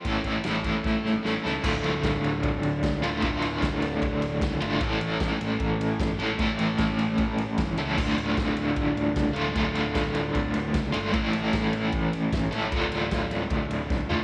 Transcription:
<<
  \new Staff \with { instrumentName = "Overdriven electric guitar" } { \time 4/4 \key a \phrygian \tempo 4 = 152 <a, e a cis' e' a'>8 <a cis' e' a'>8 <a, e a cis' e' a'>8 <a cis' e' a'>4. <a cis' e' a'>8 <a cis' e' a'>8 | \key d \minor <d, a, d a f'>2.~ <d, a, d a f'>8 <d, a, d a f'>8 | <d, a, d a f'>2.~ <d, a, d a f'>8 <d, a, d a f'>8 | <a, e a cis' e' a'>2.~ <a, e a cis' e' a'>8 <a, e a cis' e' a'>8 |
<a, e a cis' e' a'>2.~ <a, e a cis' e' a'>8 <a, e a cis' e' a'>8 | <d, a, d a f'>2.~ <d, a, d a f'>8 <d, a, d a f'>8 | <d, a, d a f'>2.~ <d, a, d a f'>8 <d, a, d a f'>8 | <a, e a cis' e' a'>2.~ <a, e a cis' e' a'>8 <a, e a cis' e' a'>8 |
<d, a, d a f'>2.~ <d, a, d a f'>8 <d, a, d a f'>8 | }
  \new Staff \with { instrumentName = "Picked electric bass" } { \clef bass \time 4/4 \key a \phrygian a,,8 a,,8 a,,4 a,,8 a,,8 a,,8 cis,8 | \key d \minor d,,8 d,,8 d,,8 d,,8 d,,8 d,,8 cis,8 d,,8 | d,,8 d,,8 d,,4 d,,8 d,,8 cis,8 g,,8 | a,,8 a,,8 a,,8 a,,8 a,,8 a,,8 g,,8 a,,8 |
a,,8 a,,8 a,,4 a,,8 a,,8 g,,8 cis,8 | d,,8 d,,8 d,,8 d,,8 d,,8 d,,8 cis,8 d,,8 | d,,8 d,,8 d,,4 d,,8 d,,8 cis,8 g,,8 | a,,8 a,,8 a,,8 a,,8 a,,8 a,,8 g,,8 a,,8 |
d,,8 d,,8 d,,4 d,,8 d,,8 cis,8 d,,8 | }
  \new DrumStaff \with { instrumentName = "Drums" } \drummode { \time 4/4 <bd cymr>8 <bd cymr>8 <cymr sn>8 <bd cymr>8 <bd sn>8 sn8 sn8 sn8 | <cymc bd>8 cymr8 <bd cymr sn>8 cymr8 <bd cymr>8 cymr8 <bd cymr sn>8 cymr8 | <bd cymr>8 cymr8 <bd cymr sn>8 cymr8 <bd cymr>8 cymr8 <bd cymr sn>8 cymr8 | <bd cymr>8 cymr8 <bd cymr sn>8 cymr8 <bd cymr>8 cymr8 <bd cymr sn>8 cymr8 |
<bd cymr>8 cymr8 <bd cymr sn>8 cymr8 <bd cymr>8 cymr8 <bd cymr sn>8 cymr8 | <cymc bd>8 cymr8 <bd cymr sn>8 cymr8 <bd cymr>8 cymr8 <bd cymr sn>8 cymr8 | <bd cymr>8 cymr8 <bd cymr sn>8 cymr8 <bd cymr>8 cymr8 <bd cymr sn>8 cymr8 | <bd cymr>8 cymr8 <bd cymr sn>8 cymr8 <bd cymr>8 cymr8 <bd cymr sn>8 cymr8 |
<bd cymr>8 cymr8 <bd cymr sn>8 cymr8 <bd cymr>8 cymr8 <bd sn>8 tomfh8 | }
>>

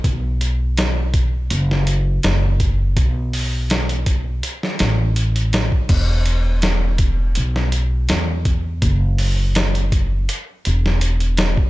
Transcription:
<<
  \new Staff \with { instrumentName = "Upright bass" } { \clef bass \time 4/4 \key e \mixolydian \tempo 4 = 82 b,,2 fis,,4 fis,,4 | b,,2 r8 a,,4 r8 | e,,2 b,,4 e,4 | fis,,2 r8 e,,4 r8 | }
  \new DrumStaff \with { instrumentName = "Drums" } \drummode { \time 4/4 <hh bd>8 hh8 <hh sn>8 <hh bd>8 hh16 sn16 hh8 <hh sn>8 <hh bd>8 | <hh bd>8 hho8 <hh sn>16 hh16 <hh bd>8 hh16 sn16 <hh sn>8 hh16 hh16 <hh sn>16 bd16 | <cymc hh bd>8 hh8 <hh sn>8 <hh bd>8 hh16 sn16 hh8 <hh sn>8 <hh bd>8 | <hh bd>8 hho8 <hh sn>16 hh16 <hh bd>8 hh8 hh16 sn16 hh16 hh16 <hh sn>16 bd16 | }
>>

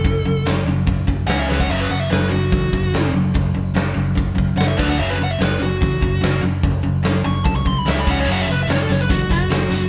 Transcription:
<<
  \new Staff \with { instrumentName = "Lead electric guitar" } { \time 4/4 \key fis \minor \tempo 4 = 146 a'4 r2 fis''16 e''16 b'16 fis''16 | e''16 b'16 fis''16 e''16 b'8 fis'2 r8 | r2. fis''16 e''16 b'16 fis''16 | e''16 b'16 fis''16 e''16 b'8 fis'2 r8 |
r4. cis'''8 a''16 cis'''16 bis''16 b''16 e''16 b''16 fis''16 cis''16 | fis''16 e''16 b'16 e''16 cis''16 a'16 cis''16 b'16 fis'8 fis'4. | }
  \new Staff \with { instrumentName = "Distorted electric guitar" } { \clef bass \time 4/4 \key fis \minor r1 | r1 | r1 | r1 |
r1 | <fis, cis fis>8 <fis, cis>8 <fis, cis>8 <fis, cis>8 <fis, cis>8 <fis, cis>8 <fis, cis>8 <fis, cis>8 | }
  \new Staff \with { instrumentName = "Overdriven electric guitar" } { \clef bass \time 4/4 \key fis \minor <fis, cis>8 <fis, cis>8 <fis, cis>8 <fis, cis>8 <fis, cis>8 <fis, cis>8 <cis gis cis'>8 <cis gis cis'>8 | <fis, cis fis>8 <fis, cis>8 <fis, cis>8 <fis, cis>8 <fis, cis>8 <fis, cis>8 <fis, cis>8 <fis, cis>8 | <fis, cis>8 <fis, cis>8 <fis, cis>8 <fis, cis>8 <fis, cis>8 <fis, cis>8 <fis, cis>8 <d a d'>8 | <fis, cis fis>8 <fis, cis>8 <fis, cis>8 <fis, cis>8 <fis, cis>8 <fis, cis>8 <fis, cis>8 <fis, cis>8 |
<fis, cis>8 <fis, cis>8 <fis, cis>8 <fis, cis>8 <fis, cis>8 <fis, cis>8 <cis gis cis'>8 <cis gis cis'>8 | <fis, cis fis>8 <fis, cis>8 <fis, cis>8 <fis, cis>8 <fis, cis>8 <fis, cis>8 <fis, cis>8 <fis, cis>8 | }
  \new Staff \with { instrumentName = "Picked electric bass" } { \clef bass \time 4/4 \key fis \minor fis,,8 fis,,8 fis,,8 fis,,8 fis,,4 cis,8 cis,8 | fis,,8 fis,,8 fis,,8 fis,,8 a,,8 fis,,8 fis,,8 fis,,8 | fis,,8 fis,,8 fis,,8 fis,,8 fis,,4 fis,,8 d,8 | fis,,8 fis,,8 fis,,8 fis,,8 a,,8 fis,,8 fis,,8 fis,,8 |
fis,,8 fis,,8 fis,,8 fis,,8 bis,,4 cis,8 cis,8 | fis,,8 fis,,8 fis,,8 fis,,8 a,,8 fis,,8 fis,,8 fis,,8 | }
  \new DrumStaff \with { instrumentName = "Drums" } \drummode { \time 4/4 <hho bd>4 <hho sn>4 <hho bd>8 bd8 <hho sn>8 sn16 bd16 | cymc4 <hho sn>4 <hho bd>8 bd8 <hho sn>4 | <hho bd>4 <hho sn>4 <hho bd>8 bd8 <hho sn>8 <cymc bd>8 | r4 <hho sn>4 <hho bd>8 bd8 <hho sn>4 |
<hho bd>4 <hho sn>4 <hho bd>8 bd8 <hho sn>8 <cymc bd>8 | r4 <hho sn>4 <hho bd>8 bd8 <hho sn>4 | }
>>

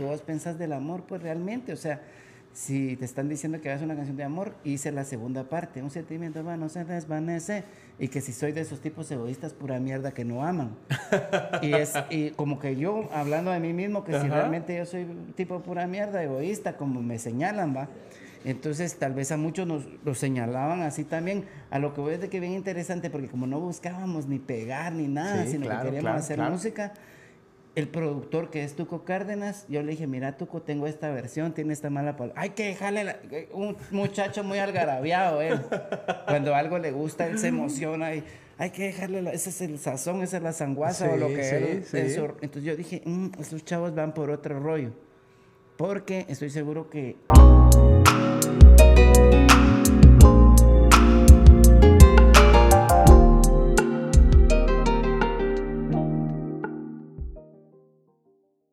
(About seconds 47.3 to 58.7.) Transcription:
<<
  \new Staff \with { instrumentName = "FM electric piano" } { \time 4/4 \key ees \major \tempo 4 = 84 << { <bes' ees''>16 r2. r8. | r2. r16 <d'' aes''>16 <d'' g''>16 <c'' f''>16~ | <c'' f''>16 r2. r8. | r2. <g'' c'''>16 <f'' bes''>16 <d'' g''>16 <bes' ees''>16 | } \\ { <b, b dis' gis' des''>1 | <bes, bes d' aes' c''>1 | <ees bes f' g' c''>1 | <ees bes ees' f' g'>1 | } >> }
  \new Staff \with { instrumentName = "Nylon-string guitar" } { \time 4/4 \key ees \major r2 <bes' dis''>16 <fis' b'>8 <des' fis'>4~ <des' fis'>16 | r2 r16 <d' aes'>16 <g' c''>8 <aes' d''>16 <f' bes'>8. | r2 <bes' ees''>16 <g' c''>16 <f' bes'>16 <g' c''>16 <f' bes'>16 <d' g'>8.~ | <d' g'>8. r4 r16 <bes' ees''>16 <g' d''>16 <g' c''>8 <f' bes'>16 <d' g'>8. | }
  \new Staff \with { instrumentName = "Ambient pad" } { \time 4/4 \key ees \major << { <dis b fis'>1 | <d bes f'>1 | <ees c' g'>1~ | <ees c' g'>1 | } \\ { gis1~ | gis1 | bes1~ | bes1 | } >> }
  \new Staff \with { instrumentName = "808-style bass" } { \clef bass \time 4/4 \key ees \major b,,8. fis,16 r8. b,,4. b,16 b,,16 b,16 | bes,,4. bes,,16 bes,,8 f,16 bes,,4 bes,16 bes,,16 | ees,,4 r8 ees,,16 ees,,2~ ees,,16~ | ees,,8. r4 d,,16 r2 | }
  \new DrumStaff \with { instrumentName = "Drums" } \drummode { \time 4/4 <hh bd>8 hh8 <hc hh>8 hh16 bd16 hh8 hh8 <hc hh>8 hh16 bd16 | <hh bd>8 hh8 <hc hh>8 <hh bd>16 bd16 hh8 <hh bd>16 ss16 <hc hh>8 hh16 hh16 | <hh bd>8 hh8 <hh ss>8 <hh bd>16 bd16 hh8 hh8 <hh ss>8 hh8 | hh8 hh8 <hh ss>8 hh16 bd16 r4 r4 | }
>>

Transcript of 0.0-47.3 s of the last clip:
vos pensás del amor? Pues realmente, o sea, si te están diciendo que hagas una canción de amor, hice la segunda parte, un sentimiento va, no se desvanece, y que si soy de esos tipos egoístas, pura mierda que no aman. y es y como que yo, hablando de mí mismo, que si Ajá. realmente yo soy un tipo pura mierda, egoísta, como me señalan, va. Entonces, tal vez a muchos nos lo señalaban así también. A lo que voy es de que bien interesante, porque como no buscábamos ni pegar ni nada, Sí, sino claro, que queríamos claro, hacer claro. música, el productor que es Tuco Cárdenas, yo le dije, mira Tuco, tengo esta versión, tiene esta mala palabra. Hay que dejarle la- un muchacho muy algarabiado él. Cuando algo le gusta, él se emociona y hay que dejarle, la- ese es el sazón, esa es la sanguaza o Sí, lo que sí, él- sí. eso. Entonces yo dije, "Mm, estos chavos van por otro rollo. Porque estoy seguro que